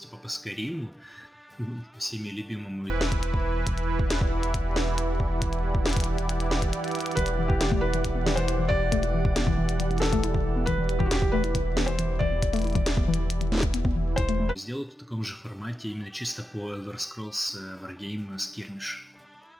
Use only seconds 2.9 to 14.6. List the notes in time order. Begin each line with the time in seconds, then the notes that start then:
Already playing: E1 E3 E4 B4 C5 G5
3.01 snare
3.12 kick, closed hi-hat
3.23 closed hi-hat
3.34 kick
3.67 E1, kick, closed hi-hat
3.78 closed hi-hat
3.96 D5 F#5, kick
4.02 G4
4.10 snare, closed hi-hat
4.21 kick
4.43 closed hi-hat
4.54 kick, closed hi-hat
4.76 snare
4.98 closed hi-hat
5.20 kick
5.42 kick, closed hi-hat
5.53 closed hi-hat
5.75 kick
5.86 snare, closed hi-hat
5.89 closed hi-hat
5.93 closed hi-hat
5.97 kick, closed hi-hat
6.00 closed hi-hat
6.04 closed hi-hat
6.18 closed hi-hat
6.29 closed hi-hat
6.40 closed hi-hat
6.51 snare
6.62 kick, closed hi-hat
6.73 closed hi-hat
6.84 closed hi-hat
6.88 closed hi-hat
6.91 closed hi-hat
6.95 closed hi-hat
6.99 closed hi-hat
7.01 closed hi-hat
7.02 closed hi-hat
7.06 closed hi-hat
7.11 B4, closed hi-hat
7.17 E1 E3, kick, closed hi-hat
7.19 closed hi-hat
7.26 closed hi-hat
7.28 closed hi-hat
7.39 E3
7.48 E2 G4, kick
7.61 snare, closed hi-hat
7.72 A3, kick
7.81 E4 B4
7.94 E3, closed hi-hat
8.05 kick, closed hi-hat
8.15 B3
8.26 E3, snare
8.36 E3 C5, closed hi-hat
8.48 closed hi-hat
8.59 E3
8.69 E2 D5, kick
8.92 A3, kick, closed hi-hat
9.03 E4, closed hi-hat
9.14 E3
9.25 kick
9.36 B3, snare, closed hi-hat
9.47 E3, kick
9.58 E3
9.69 closed hi-hat
9.80 E3, closed hi-hat
9.91 E2, closed hi-hat
9.98 A4, snare, closed hi-hat
10.05 closed hi-hat
10.13 A3, kick, closed hi-hat
10.24 E4, closed hi-hat
10.34 E3, kick
10.56 B3
10.66 E3 B4, kick, closed hi-hat
10.78 E3
10.89 closed hi-hat
10.99 E3 G4, kick
11.06 F#4
11.11 E2 G4, snare, closed hi-hat
11.22 kick
11.32 A3 B4
11.44 E4, closed hi-hat
11.55 E3, kick, closed hi-hat
11.77 B3, snare
11.86 E3 C5, closed hi-hat
11.99 E3, closed hi-hat
12.19 E3 D5, kick
12.31 E2
12.42 kick, closed hi-hat
12.53 A3, closed hi-hat
12.56 closed hi-hat
12.62 E4, closed hi-hat
12.64 closed hi-hat
12.67 closed hi-hat
12.70 closed hi-hat
12.73 E3, kick, closed hi-hat
12.75 closed hi-hat
12.86 snare, closed hi-hat
12.97 B3, kick
13.08 E3
13.14 closed hi-hat
13.19 E3
13.30 closed hi-hat
13.41 E3, closed hi-hat
13.52 A3, snare
13.55 snare
13.57 snare
13.60 kick, snare, closed hi-hat
13.74 B3, closed hi-hat
13.85 B3, kick
13.96 E3
14.16 E1 E3 E4 C5, kick, closed hi-hat
14.29 A3 E4, closed hi-hat
14.40 A3
14.49 B4